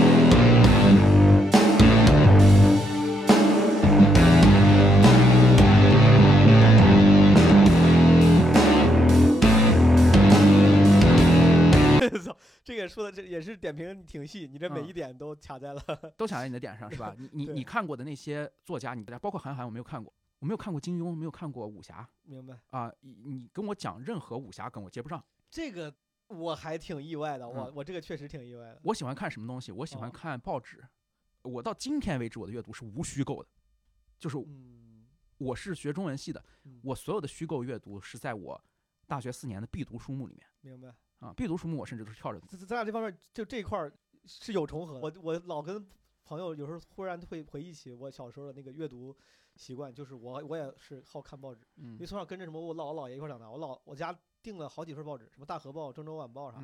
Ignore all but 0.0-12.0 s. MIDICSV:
0, 0, Header, 1, 5, 480
1, 0, Start_track
1, 0, Key_signature, 1, "minor"
1, 0, Tempo, 878477
1, 347, Time_signature, 4, 2, 24, 8
1, 6555, End_track
2, 0, Start_track
2, 0, Title_t, "String machine"
2, 0, Program_c, 0, 50
2, 0, Note_on_c, 0, 52, 90
2, 0, Note_on_c, 0, 67, 91
2, 0, Note_on_c, 0, 71, 75
2, 326, Note_off_c, 0, 52, 0
2, 326, Note_off_c, 0, 71, 0
2, 335, Note_off_c, 0, 67, 0
2, 357, Note_on_c, 0, 62, 81
2, 358, Note_on_c, 0, 69, 88
2, 361, Note_on_c, 0, 55, 77
2, 2254, Note_off_c, 0, 69, 0
2, 2277, Note_on_c, 0, 67, 90
2, 4173, Note_off_c, 0, 62, 0
2, 4175, Note_off_c, 0, 55, 0
2, 4175, Note_off_c, 0, 67, 0
2, 4186, Note_on_c, 0, 52, 87
2, 4188, Note_on_c, 0, 59, 73
2, 4189, Note_on_c, 0, 66, 84
2, 6555, Note_off_c, 0, 52, 0
2, 6555, Note_off_c, 0, 59, 0
2, 6555, Note_off_c, 0, 66, 0
2, 6555, End_track
3, 0, Start_track
3, 0, Title_t, "Distorted electric guitar"
3, 0, Program_c, 1, 30
3, 0, Note_on_c, 1, 40, 105
3, 163, Note_off_c, 1, 40, 0
3, 179, Note_on_c, 1, 46, 124
3, 347, Note_off_c, 1, 46, 0
3, 357, Note_on_c, 1, 43, 104
3, 494, Note_off_c, 1, 43, 0
3, 508, Note_on_c, 1, 43, 80
3, 707, Note_off_c, 1, 43, 0
3, 986, Note_on_c, 1, 45, 112
3, 1123, Note_off_c, 1, 45, 0
3, 1138, Note_on_c, 1, 50, 84
3, 1217, Note_off_c, 1, 50, 0
3, 1231, Note_on_c, 1, 43, 72
3, 1404, Note_off_c, 1, 43, 0
3, 2096, Note_on_c, 1, 43, 91
3, 2180, Note_off_c, 1, 43, 0
3, 2187, Note_on_c, 1, 43, 78
3, 2272, Note_off_c, 1, 43, 0
3, 2273, Note_on_c, 1, 52, 109
3, 2412, Note_off_c, 1, 52, 0
3, 2424, Note_on_c, 1, 43, 109
3, 2746, Note_off_c, 1, 43, 0
3, 2751, Note_on_c, 1, 47, 117
3, 3043, Note_off_c, 1, 47, 0
3, 3051, Note_on_c, 1, 43, 92
3, 3224, Note_off_c, 1, 43, 0
3, 3230, Note_on_c, 1, 45, 114
3, 3371, Note_off_c, 1, 45, 0
3, 3374, Note_on_c, 1, 43, 91
3, 3519, Note_off_c, 1, 43, 0
3, 3528, Note_on_c, 1, 45, 95
3, 3703, Note_off_c, 1, 45, 0
3, 3710, Note_on_c, 1, 43, 106
3, 4002, Note_off_c, 1, 43, 0
3, 4016, Note_on_c, 1, 40, 117
3, 4098, Note_off_c, 1, 40, 0
3, 4103, Note_on_c, 1, 43, 106
3, 4186, Note_off_c, 1, 43, 0
3, 4190, Note_on_c, 1, 40, 111
3, 4575, Note_off_c, 1, 40, 0
3, 4583, Note_on_c, 1, 40, 79
3, 4671, Note_off_c, 1, 40, 0
3, 4674, Note_on_c, 1, 50, 110
3, 4813, Note_off_c, 1, 50, 0
3, 4821, Note_on_c, 1, 40, 70
3, 5025, Note_off_c, 1, 40, 0
3, 5151, Note_on_c, 1, 45, 104
3, 5292, Note_off_c, 1, 45, 0
3, 5305, Note_on_c, 1, 40, 60
3, 5507, Note_off_c, 1, 40, 0
3, 5546, Note_on_c, 1, 43, 101
3, 6017, Note_off_c, 1, 43, 0
3, 6025, Note_on_c, 1, 40, 93
3, 6402, Note_off_c, 1, 40, 0
3, 6412, Note_on_c, 1, 50, 104
3, 6555, Note_off_c, 1, 50, 0
3, 6555, End_track
4, 0, Start_track
4, 0, Title_t, "Picked electric bass"
4, 0, Program_c, 2, 34
4, 0, Note_on_c, 2, 28, 108
4, 148, Note_off_c, 2, 28, 0
4, 170, Note_on_c, 2, 34, 104
4, 336, Note_off_c, 2, 34, 0
4, 350, Note_on_c, 2, 31, 99
4, 489, Note_off_c, 2, 31, 0
4, 504, Note_on_c, 2, 31, 76
4, 724, Note_off_c, 2, 31, 0
4, 982, Note_on_c, 2, 33, 101
4, 1120, Note_off_c, 2, 33, 0
4, 1132, Note_on_c, 2, 38, 99
4, 1213, Note_off_c, 2, 38, 0
4, 1224, Note_on_c, 2, 31, 91
4, 1444, Note_off_c, 2, 31, 0
4, 2094, Note_on_c, 2, 31, 91
4, 2175, Note_off_c, 2, 31, 0
4, 2183, Note_on_c, 2, 31, 78
4, 2264, Note_off_c, 2, 31, 0
4, 2268, Note_on_c, 2, 40, 90
4, 2408, Note_off_c, 2, 40, 0
4, 2418, Note_on_c, 2, 31, 108
4, 2726, Note_off_c, 2, 31, 0
4, 2752, Note_on_c, 2, 35, 94
4, 3031, Note_off_c, 2, 35, 0
4, 3049, Note_on_c, 2, 31, 109
4, 3216, Note_off_c, 2, 31, 0
4, 3230, Note_on_c, 2, 33, 97
4, 3370, Note_off_c, 2, 33, 0
4, 3376, Note_on_c, 2, 31, 98
4, 3518, Note_off_c, 2, 31, 0
4, 3525, Note_on_c, 2, 33, 106
4, 3694, Note_off_c, 2, 33, 0
4, 3705, Note_on_c, 2, 31, 107
4, 3988, Note_off_c, 2, 31, 0
4, 4009, Note_on_c, 2, 28, 103
4, 4093, Note_off_c, 2, 28, 0
4, 4098, Note_on_c, 2, 31, 93
4, 4182, Note_off_c, 2, 31, 0
4, 4187, Note_on_c, 2, 28, 93
4, 4558, Note_off_c, 2, 28, 0
4, 4577, Note_on_c, 2, 28, 74
4, 4662, Note_off_c, 2, 28, 0
4, 4667, Note_on_c, 2, 38, 100
4, 4809, Note_off_c, 2, 38, 0
4, 4817, Note_on_c, 2, 28, 80
4, 5042, Note_off_c, 2, 28, 0
4, 5149, Note_on_c, 2, 33, 90
4, 5290, Note_off_c, 2, 33, 0
4, 5294, Note_on_c, 2, 28, 80
4, 5520, Note_off_c, 2, 28, 0
4, 5538, Note_on_c, 2, 31, 84
4, 5996, Note_off_c, 2, 31, 0
4, 6020, Note_on_c, 2, 28, 81
4, 6387, Note_off_c, 2, 28, 0
4, 6407, Note_on_c, 2, 38, 96
4, 6555, Note_off_c, 2, 38, 0
4, 6555, End_track
5, 0, Start_track
5, 0, Title_t, "Drums"
5, 172, Note_on_c, 9, 36, 106
5, 227, Note_off_c, 9, 36, 0
5, 351, Note_on_c, 9, 36, 104
5, 351, Note_on_c, 9, 46, 56
5, 405, Note_off_c, 9, 46, 0
5, 406, Note_off_c, 9, 36, 0
5, 829, Note_on_c, 9, 46, 66
5, 840, Note_on_c, 9, 38, 123
5, 884, Note_off_c, 9, 46, 0
5, 894, Note_off_c, 9, 38, 0
5, 981, Note_on_c, 9, 36, 113
5, 1036, Note_off_c, 9, 36, 0
5, 1132, Note_on_c, 9, 36, 123
5, 1186, Note_off_c, 9, 36, 0
5, 1307, Note_on_c, 9, 46, 70
5, 1362, Note_off_c, 9, 46, 0
5, 1789, Note_on_c, 9, 46, 64
5, 1799, Note_on_c, 9, 38, 118
5, 1843, Note_off_c, 9, 46, 0
5, 1854, Note_off_c, 9, 38, 0
5, 2269, Note_on_c, 9, 36, 105
5, 2271, Note_on_c, 9, 46, 63
5, 2324, Note_off_c, 9, 36, 0
5, 2325, Note_off_c, 9, 46, 0
5, 2419, Note_on_c, 9, 36, 116
5, 2474, Note_off_c, 9, 36, 0
5, 2745, Note_on_c, 9, 46, 60
5, 2756, Note_on_c, 9, 38, 112
5, 2800, Note_off_c, 9, 46, 0
5, 2810, Note_off_c, 9, 38, 0
5, 3050, Note_on_c, 9, 36, 126
5, 3104, Note_off_c, 9, 36, 0
5, 3228, Note_on_c, 9, 48, 66
5, 3283, Note_off_c, 9, 48, 0
5, 3378, Note_on_c, 9, 48, 60
5, 3433, Note_off_c, 9, 48, 0
5, 3615, Note_on_c, 9, 47, 71
5, 3670, Note_off_c, 9, 47, 0
5, 3706, Note_on_c, 9, 45, 90
5, 3761, Note_off_c, 9, 45, 0
5, 4020, Note_on_c, 9, 38, 106
5, 4074, Note_off_c, 9, 38, 0
5, 4095, Note_on_c, 9, 43, 91
5, 4150, Note_off_c, 9, 43, 0
5, 4184, Note_on_c, 9, 46, 67
5, 4187, Note_on_c, 9, 36, 86
5, 4239, Note_off_c, 9, 46, 0
5, 4241, Note_off_c, 9, 36, 0
5, 4487, Note_on_c, 9, 46, 60
5, 4542, Note_off_c, 9, 46, 0
5, 4666, Note_on_c, 9, 46, 73
5, 4676, Note_on_c, 9, 38, 115
5, 4721, Note_off_c, 9, 46, 0
5, 4731, Note_off_c, 9, 38, 0
5, 4967, Note_on_c, 9, 46, 71
5, 5022, Note_off_c, 9, 46, 0
5, 5147, Note_on_c, 9, 46, 82
5, 5149, Note_on_c, 9, 36, 97
5, 5202, Note_off_c, 9, 46, 0
5, 5204, Note_off_c, 9, 36, 0
5, 5448, Note_on_c, 9, 46, 56
5, 5503, Note_off_c, 9, 46, 0
5, 5540, Note_on_c, 9, 36, 108
5, 5594, Note_off_c, 9, 36, 0
5, 5628, Note_on_c, 9, 46, 89
5, 5639, Note_on_c, 9, 38, 126
5, 5683, Note_off_c, 9, 46, 0
5, 5693, Note_off_c, 9, 38, 0
5, 5928, Note_on_c, 9, 46, 65
5, 5983, Note_off_c, 9, 46, 0
5, 6019, Note_on_c, 9, 36, 103
5, 6074, Note_off_c, 9, 36, 0
5, 6108, Note_on_c, 9, 36, 93
5, 6109, Note_on_c, 9, 46, 76
5, 6163, Note_off_c, 9, 36, 0
5, 6164, Note_off_c, 9, 46, 0
5, 6409, Note_on_c, 9, 36, 106
5, 6410, Note_on_c, 9, 46, 66
5, 6463, Note_off_c, 9, 36, 0
5, 6464, Note_off_c, 9, 46, 0
5, 6555, End_track
0, 0, End_of_file